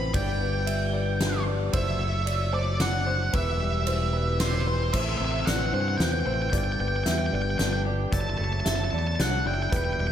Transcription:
Already playing: fingered electric bass A1, pedal steel guitar C3 A3 E4 G4 E5, clean electric guitar E3 B3 C4, felt piano C5, lead electric guitar B5
0.14 fingered electric bass G1, clean electric guitar G2, pedal steel guitar G3 B3 D4 D5, felt piano D5, lead electric guitar G5, kick, ride
0.41 clean electric guitar B3
0.66 clean electric guitar G3, felt piano E5, ride
0.93 clean electric guitar B3, felt piano D5
1.21 clean electric guitar D4, snare, ride
1.47 clean electric guitar G3, felt piano D5
1.72 fingered electric bass F#1, pedal steel guitar F#3 E4 A4, clean electric guitar F#3, felt piano C5, lead electric guitar E5, kick, ride
2.01 clean electric guitar A3
2.26 clean electric guitar F#3, felt piano D5, ride
2.53 clean electric guitar A3, felt piano C5, lead electric guitar D5
2.80 clean electric guitar D4, lead electric guitar F#5, snare, ride
3.06 clean electric guitar F#3, felt piano C5
3.33 fingered electric bass E1, clean electric guitar E2, pedal steel guitar B2 G3 G4 E5, felt piano B4, lead electric guitar E5, kick, ride
3.60 clean electric guitar G3
3.87 clean electric guitar E3, felt piano C5, ride
4.13 clean electric guitar G3, felt piano B4
4.40 lead electric guitar C5, snare, ride
4.67 clean electric guitar E3, felt piano B4
4.92 fingered electric bass A1, clean electric guitar A2, pedal steel guitar C3 A3 E4 A4 E5, felt piano C5, lead electric guitar E5, kick, crash
5.00 lead electric guitar E5
5.09 lead electric guitar E5
5.17 fingered electric bass A1, clean electric guitar C4, lead electric guitar E5
5.25 lead electric guitar E5
5.32 lead electric guitar E5
5.40 lead electric guitar E5
5.45 fingered electric bass A1, clean electric guitar E3, felt piano D5, lead electric guitar F#5, snare, closed hi-hat
5.53 lead electric guitar F#5
5.59 lead electric guitar F#5
5.66 lead electric guitar F#5
5.73 fingered electric bass G2, clean electric guitar C4, felt piano C5, lead electric guitar F#5
5.81 lead electric guitar F#5
5.88 lead electric guitar F#5
5.98 fingered electric bass E2, clean electric guitar B3, lead electric guitar G5, snare, closed hi-hat
6.04 lead electric guitar G5
6.12 lead electric guitar G5
6.20 lead electric guitar G5
6.26 fingered electric bass A1, clean electric guitar E4, felt piano C5, lead electric guitar G5
6.34 lead electric guitar G5
6.42 lead electric guitar G5
6.50 fingered electric bass G1, clean electric guitar G2, pedal steel guitar G3 B3 D4 D5, felt piano D5, lead electric guitar G5, kick, closed hi-hat
6.58 lead electric guitar G5
6.64 lead electric guitar G5
6.72 lead electric guitar G5
6.79 fingered electric bass G1, clean electric guitar B3, lead electric guitar G5
6.88 lead electric guitar G5
6.96 lead electric guitar G5
7.04 fingered electric bass E2, clean electric guitar G3, felt piano E5, lead electric guitar G5, snare, closed hi-hat
7.11 lead electric guitar G5
7.18 lead electric guitar G5
7.26 lead electric guitar G5
7.32 fingered electric bass G1, clean electric guitar B3, felt piano D5, lead electric guitar G5
7.42 lead electric guitar G5
7.50 lead electric guitar G5
7.58 fingered electric bass G1, clean electric guitar D4, lead electric guitar G5, snare, closed hi-hat
7.65 lead electric guitar G5
7.73 lead electric guitar G5
7.85 clean electric guitar G4, felt piano D5
8.11 fingered electric bass F#1, pedal steel guitar F#3 E4 A4 E5, clean electric guitar F#3, felt piano D5, lead electric guitar A5, kick, closed hi-hat
8.21 lead electric guitar A5
8.30 lead electric guitar A5
8.38 fingered electric bass F#1, clean electric guitar A3, lead electric guitar A5
8.44 lead electric guitar A5
8.53 lead electric guitar A5
8.60 lead electric guitar A5
8.65 fingered electric bass F#1, clean electric guitar F#3, felt piano E5, lead electric guitar A5, snare, closed hi-hat
8.76 lead electric guitar A5
8.84 lead electric guitar A5
8.91 fingered electric bass E2, clean electric guitar A3, felt piano D5, lead electric guitar A5
8.99 lead electric guitar A5
9.07 lead electric guitar A5
9.16 fingered electric bass C2, clean electric guitar D4, lead electric guitar A5
9.20 lead electric guitar F#5, snare, closed hi-hat
9.46 fingered electric bass F#1, clean electric guitar E4, felt piano D5, lead electric guitar G5
9.54 lead electric guitar G5
9.62 lead electric guitar G5
9.70 fingered electric bass E1, clean electric guitar E2, pedal steel guitar G3 B3 G4, felt piano B4, lead electric guitar G5, kick, closed hi-hat
9.77 lead electric guitar G5
9.85 lead electric guitar G5
9.93 lead electric guitar G5
9.99 fingered electric bass E1, clean electric guitar G3, lead electric guitar G5
10.07 lead electric guitar G5

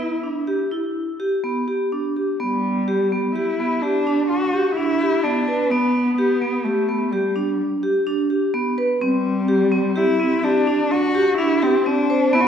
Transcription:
Already playing: cello E4
0.00 vibraphone E4
0.23 vibraphone D4
0.47 vibraphone G4
0.71 vibraphone E4
1.20 vibraphone G4
1.44 vibraphone B3
1.68 vibraphone G4
1.92 vibraphone D4
2.16 vibraphone G4
2.40 cello G3, vibraphone B3
2.88 vibraphone G4
3.12 vibraphone B3
3.36 cello E4, vibraphone G4
3.60 vibraphone B3
3.82 cello D4, vibraphone G4
4.07 vibraphone D4
4.29 cello F#4
4.53 vibraphone G4
4.76 vibraphone D4, cello E4
5.01 vibraphone G4
5.23 vibraphone B3, cello D4
5.48 vibraphone B4
5.71 cello B3, vibraphone B3
6.18 cello B3, vibraphone G4
6.42 vibraphone B3
6.65 cello A3, vibraphone G4
6.89 vibraphone B3
7.12 cello G3, vibraphone G4
7.36 vibraphone D4
7.83 vibraphone G4
8.07 vibraphone D4
8.30 vibraphone G4
8.54 vibraphone B3
8.78 vibraphone B4
9.01 cello G3, vibraphone C4
9.48 vibraphone G4
9.72 vibraphone C4
9.96 cello E4, vibraphone G4
10.20 vibraphone C4
10.44 cello D4, vibraphone G4
10.67 vibraphone D4
10.91 cello F#4
11.15 vibraphone G4
11.38 vibraphone D4, cello E4
11.62 cello C4, vibraphone G4
11.86 vibraphone C4, cello D4
12.10 vibraphone C5
12.33 vibraphone B3, cello E4
12.41 cello F#4

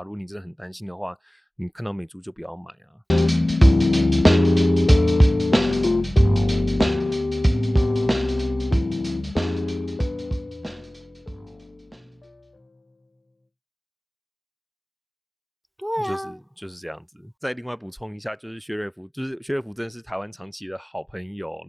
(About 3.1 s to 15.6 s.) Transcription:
Already playing: upright bass E2, tine electric piano E3 G3 A3 C4 G4, alto saxophone C5
3.18 closed hi-hat
3.29 closed hi-hat
3.49 muted upright bass stroke, closed hi-hat
3.61 upright bass D2, tine electric piano F3 G3 C4 E4, kick, closed hi-hat
3.80 closed hi-hat
3.93 closed hi-hat
4.12 closed hi-hat
4.25 upright bass F2, tine electric piano G#3 C4 D#4 G4 G#4, snare
4.45 closed hi-hat
4.57 closed hi-hat
4.76 closed hi-hat
4.89 upright bass E2, tine electric piano G3 B3 D4 A4, kick, closed hi-hat
5.08 closed hi-hat
5.20 kick, closed hi-hat
5.40 closed hi-hat
5.53 upright bass F1, tine electric piano B3 G4, snare
5.73 closed hi-hat
5.83 tine electric piano A3 F4, closed hi-hat
6.04 closed hi-hat
6.16 upright bass G1, tine electric piano F3 A3 B3 G4, kick, closed hi-hat
6.36 closed hi-hat
6.49 closed hi-hat
6.68 closed hi-hat
6.80 upright bass D2, tine electric piano B3 G4, snare
7.00 closed hi-hat
7.12 closed hi-hat
7.32 closed hi-hat
7.44 upright bass A1, tine electric piano G3 B3 C4, kick, closed hi-hat
7.63 closed hi-hat
7.75 tine electric piano B3 G4, kick, closed hi-hat
7.96 closed hi-hat
8.07 upright bass C2, snare
8.28 closed hi-hat
8.39 closed hi-hat
8.60 closed hi-hat
8.71 upright bass D2, tine electric piano F3 G3 C4 E4, kick, closed hi-hat
8.91 closed hi-hat
9.04 closed hi-hat
9.24 closed hi-hat
9.35 upright bass F2, tine electric piano G#3 C4 D#4 G4 G#4, snare
9.56 closed hi-hat
9.68 closed hi-hat
9.88 closed hi-hat
9.99 upright bass E2, tine electric piano G3 B3 D4 B4, kick, closed hi-hat
10.19 closed hi-hat
10.31 kick, closed hi-hat
10.51 closed hi-hat
10.63 upright bass F1, snare
10.84 closed hi-hat
10.94 closed hi-hat
11.15 closed hi-hat
11.26 upright bass G1, tine electric piano F3 A3 B3 D4 A4, kick, closed hi-hat
11.47 closed hi-hat
11.60 closed hi-hat
11.79 closed hi-hat
11.91 upright bass B1, snare
12.12 closed hi-hat
12.22 tine electric piano F4 D5, closed hi-hat
12.43 closed hi-hat
12.53 tine electric piano B2 C3 G3 E4 C5

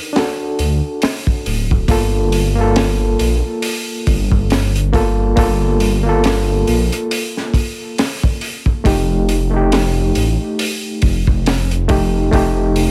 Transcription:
Already playing: reed electric piano D4 D#4 A#4
0.13 reed electric piano D4 F#4, snare, open hi-hat
0.18 reed electric piano A4
0.59 detuned saw bass D2, open hi-hat
1.02 snare, open hi-hat
1.27 kick
1.46 detuned saw bass D1, open hi-hat
1.71 kick
1.88 detuned saw bass G1, reed electric piano A#3 F4 A4, kick, open hi-hat
2.32 open hi-hat
2.55 reed electric piano A#3 F4
2.61 reed electric piano A4
2.76 snare, open hi-hat
3.19 detuned saw bass A#1, open hi-hat
3.62 open hi-hat
4.07 detuned saw bass G1, kick, open hi-hat
4.32 kick
4.50 snare, open hi-hat
4.76 closed hi-hat
4.93 reed electric piano A#3 F4 A4, kick, open hi-hat
5.36 detuned saw bass G1, reed electric piano A#3 F4 A4, kick, open hi-hat
5.80 open hi-hat
6.03 reed electric piano A#3 F4
6.09 reed electric piano A4
6.24 snare, open hi-hat
6.67 detuned saw bass A#1, open hi-hat
6.92 closed hi-hat
7.11 open hi-hat
7.37 snare
7.54 kick, open hi-hat
7.98 snare, open hi-hat
8.23 kick
8.41 open hi-hat
8.66 kick
8.84 detuned saw bass F1, reed electric piano A3 D#4 G4, kick, open hi-hat
9.29 open hi-hat
9.51 reed electric piano A3 D#4
9.57 reed electric piano G4
9.72 snare, open hi-hat
10.15 detuned saw bass A1, open hi-hat
10.59 open hi-hat
11.02 detuned saw bass F1, kick, open hi-hat
11.27 kick
11.46 snare, open hi-hat
11.71 closed hi-hat
11.88 reed electric piano A3 D#4 G4, kick, open hi-hat
12.31 detuned saw bass F1, reed electric piano A3 D#4 G4, kick, open hi-hat
12.76 open hi-hat

